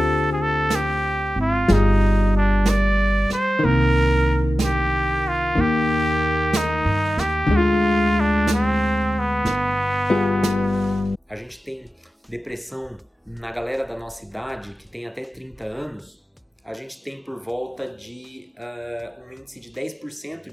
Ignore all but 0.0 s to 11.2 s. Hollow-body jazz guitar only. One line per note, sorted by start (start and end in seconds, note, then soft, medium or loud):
0.00 1.69 D3 soft
0.00 1.69 C4 soft
0.00 1.67 F4 soft
0.00 1.69 G4 soft
1.68 3.59 G3 soft
1.68 3.62 F4 soft
1.68 3.63 G#4 soft
3.59 5.54 D#3 medium
3.63 5.57 A#3 soft
5.55 7.50 D#3 soft
5.55 7.51 A#3 soft
7.47 9.43 D3 medium
7.51 9.46 G#3 medium
7.58 9.49 F4 medium
10.10 11.16 G3 soft
10.10 11.16 B3 soft
10.10 11.16 F4 soft
10.10 11.16 G#4 soft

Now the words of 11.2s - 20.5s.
A gente tem depressão na galera da nossa idade, que tem até 30 anos, a gente tem por volta de uh, um índice de 10%